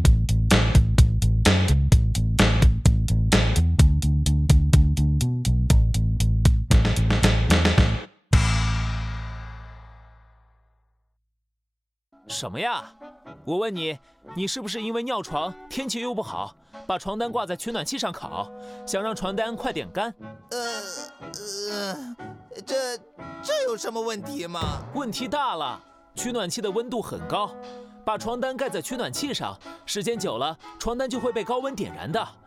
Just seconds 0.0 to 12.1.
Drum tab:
CC |----------------|----------------|----------------|----------------|
HH |x-x-x-x-x-x-x-x-|x-x-x-x-x-x-x-x-|x-x-x-x-x-x-x-x-|x-x-x-x-x-x-x-x-|
SD |----o-------o---|----o-------o---|----------------|--------oo-oo-oo|
BD |o-----o-o-------|o-----o-o-------|o-----o-o-------|o-----o-o-------|

CC |----x-----------|----------------|
HH |----------------|----------------|
SD |o---------------|----------------|
BD |o---o-----------|----------------|